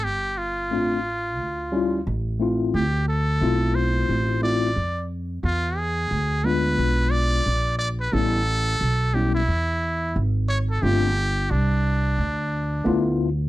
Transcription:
X:1
M:4/4
L:1/16
Q:"Swing 16ths" 1/4=89
K:Ddor
V:1 name="Muted trumpet"
G2 F8- F2 z4 | G2 A4 c4 d4 z2 | F2 ^G4 B4 d4 d B | A6 G E4- E z2 ^c A |
G4 D8- D2 z2 |]
V:2 name="Tine electric piano"
z4 [A,CDF]2 z4 [G,^CEF]2 z2 [A,=CEF]2 | z4 [A,CEF]6 [A,CEF]2 z4 | z6 [^G,B,DF]6 z4 | [G,B,^CE]2 z4 [G,B,CE]2 z8 |
[A,CDF]2 z8 z2 [A,B,EF]2 z2 |]
V:3 name="Upright bass" clef=bass
G,,,4 A,,,4 D,,4 A,,,4 | D,,4 B,,,4 A,,,4 F,,4 | E,,4 D,,4 B,,,4 _B,,,4 | A,,,4 B,,,4 E,,4 ^G,,,4 |
G,,,4 C,,4 D,,4 D,,4 |]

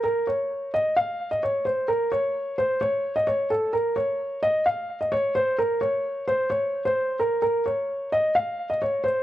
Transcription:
X:1
M:4/4
L:1/16
Q:1/4=130
K:Db
V:1 name="Grand piano"
B2 d4 e2 f3 e d2 c2 | B2 d4 c2 d3 e d2 =A2 | B2 d4 e2 f3 e d2 c2 | B2 d4 c2 d3 c3 B2 |
B2 d4 e2 f3 e d2 c2 |]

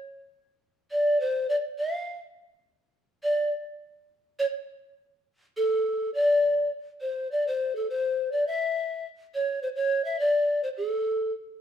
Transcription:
X:1
M:2/4
L:1/16
Q:1/4=103
K:Dm
V:1 name="Pan flute"
z6 d2 | c2 d2 f3 z | z6 d2 | z6 ^c2 |
z6 A2- | A2 d4 z2 | [K:C] c2 d c2 A c2- | c d e4 z2 |
^c2 =c ^c2 e d2- | d c A4 z2 |]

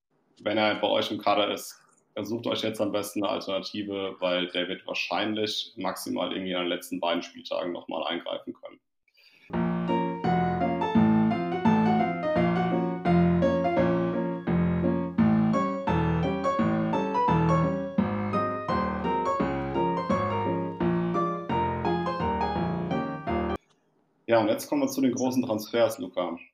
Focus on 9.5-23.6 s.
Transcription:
X:1
M:2/4
L:1/16
Q:"Swing 16ths" 1/4=85
K:Bbm
V:1 name="Grand piano"
z2 [Bb]2 [Gg]2 [Ff] [=A=a]- | [=A=a]2 [Ff] [Gg] [Aa] [Gg] [Ff] [Ee] | [Ff] [Gg]3 [Ff]2 [Dd] [Ff] | [Dd]8 |
z2 [^c^c']2 [=A=a]2 [=G=g] [cc']- | [^c^c']2 [=A=a] [_c_c'] [Aa] [^c^c']3 | z2 [ee']2 [cc']2 [Bb] [dd']- | [dd']2 [Bb] [cc'] [dd'] [Bb]3 |
z2 [=d=d']2 [Bb]2 [Aa] [cc'] | [Bb] [Aa]3 [=G=g]2 [Ff] [Gg] |]
V:2 name="Grand piano" clef=bass
[B,,,B,,]2 [F,B,D]2 [F,,,F,,]2 [F,B,D]2 | [=A,,,=A,,]2 [F,C]2 [A,,,A,,]2 [F,C]2 | [B,,,B,,]2 [F,B,D]2 [F,,,F,,]2 [F,B,]2 | [B,,,B,,]2 [F,B,D]2 [F,,,F,,]2 [F,B,D]2 |
[=A,,,=A,,]2 [=G,^C]2 [=E,,,=E,,]2 [G,C]2 | [=A,,,=A,,]2 [=G,^C]2 [=E,,,=E,,]2 [G,C]2 | [A,,,A,,]2 [G,A,C]2 [E,,,E,,]2 [G,A,C]2 | [D,,D,]2 [F,A,D]2 [A,,,A,,]2 [F,A,D]2 |
[B,,,B,,]2 [F,A,F]2 [F,,,F,,]2 [F,A,F]2 | [E,,,E,,]2 [B,,,,B,,,]2 [E,B,D]2 [E,,,E,,]2 |]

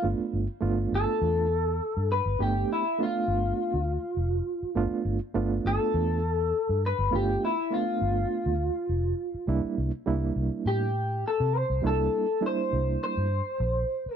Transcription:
X:1
M:4/4
L:1/16
Q:1/4=102
K:Gmix
V:1 name="Clean electric guitar"
z6 A8 B2 | G2 E2 F12 | z6 A8 B2 | G2 E2 F12 |
z8 G4 A2 c2 | A4 c4 c8 |]
V:2 name="Reed electric piano"
[A,B,DF]2 z2 [A,B,DF]6 z6 | [A,B,DG]2 z2 [A,B,DF]6 z6 | [A,B,DF]2 z2 [A,B,DF]6 z6 | [A,B,DF]2 z2 [A,B,DF]6 z6 |
[G,_B,DE]2 z2 [G,B,DE]6 z6 | [G,_B,DE]2 z2 [G,B,DE]6 z6 |]
V:3 name="Fingered electric bass" clef=bass
G,,, z G,,, z G,,,2 G,,, z E,,4- E,, G,,2 G,,, | G,,,2 z4 G,,,2 z D,,2 z F,,,2 z2 | G,,, z G,,, z G,,,2 G,,, z E,,4- E,, G,,2 G,,, | G,,,2 z4 G,,,2 z D,,2 z F,,,2 z2 |
C,, z C,, z C,,2 C,, z A,,4- A,, C,2 C,, | C,,2 z4 C,,2 z G,,2 z _B,,,2 z2 |]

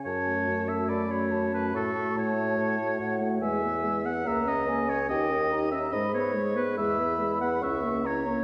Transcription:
X:1
M:4/4
L:1/8
Q:1/4=143
K:F#m
V:1 name="Flute"
a4 b2 a2 | c'2 a2 a2 f2 | [K:Elyd] g3 z a2 g2 | =g2 a2 b2 c'2 |
b4 c'2 a2 |]
V:2 name="Oboe"
c3 e d c2 B | A2 c4- c z | [K:Elyd] e3 f e d2 c | d3 e d c2 B |
e3 f e2 c2 |]
V:3 name="Clarinet"
z F2 F2 F2 F | F F2 F2 F2 F | [K:Elyd] G B G B A c A c | =G A G A ^G B G B |
G B G B E C E C |]
V:4 name="French horn"
z A,2 A,2 A,2 A, | A, A,2 A,2 A,2 A, | [K:Elyd] G, B, G, B, A, C A, C | D C D C G, B, G, B, |
G, B, G, B, C A, C A, |]
V:5 name="Bassoon" clef=bass
F,,2 F,,2 F,,2 F,,2 | A,,2 A,,2 A,,2 A,,2 | [K:Elyd] E,,4 C,,4 | D,,4 G,,4 |
E,,4 C,,4 |]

